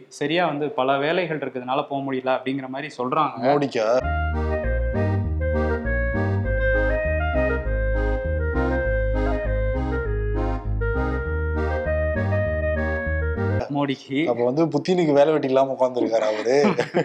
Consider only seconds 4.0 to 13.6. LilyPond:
<<
  \new Staff \with { instrumentName = "Clarinet" } { \time 4/4 \key aes \major \tempo 4 = 199 f''4 r8 ees''8 c''8 c''8 ees''8 r8 | r8 c''4 bes'8 des''4. r8 | c''8 c''4 ees''4 f''8 ees''8 bes'8 | c''2~ c''8 bes'8 bes'8 c''8~ |
c''4~ c''16. f''32 ees''8 c''4 r8 bes'8 | aes'4. r4 bes'4 bes'8~ | bes'4. c''8 ees''4 des''8 ees''8~ | ees''8 ees''8 des''4. bes'8 bes'8 c''8 | }
  \new Staff \with { instrumentName = "Accordion" } { \time 4/4 \key aes \major r4 <bes ees' g'>8 r4. <bes ees' g'>8 r8 | r4 <bes ees' g'>8 r4. <bes ees' g'>8 r8 | r4 <c' ees' aes'>8 r4. <c' ees' aes'>8 r8 | r4 <c' ees' aes'>8 r4. <c' ees' f'>8 r8 |
r4 <c' ees' aes'>8 r4. <c' ees' aes'>8 r8 | r4 <c' ees' f'>8 r4. <c' ees' aes'>8 r8 | r4 <bes ees' g'>8 r4. <bes ees' g'>8 r8 | r4 <bes ees' g'>8 r4. <bes ees' g'>8 r8 | }
  \new Staff \with { instrumentName = "Fingered electric bass" } { \clef bass \time 4/4 \key aes \major ees,2 bes,,4 g,4 | ees,2 bes,,4 g,4 | aes,,2 ees,4 c,4 | aes,,2 ees,4 c,4 |
aes,,2 aes,,4 c,4 | aes,,2 aes,,4 c,4 | ees,2 ees,4 g,4 | ees,2 ees,4 g,4 | }
>>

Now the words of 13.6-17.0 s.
மோடிக்கு. அப்ப வந்து புத்தினுக்கு வேலை வெட்டி இல்லாம உட்காந்துருக்காரு அவரு.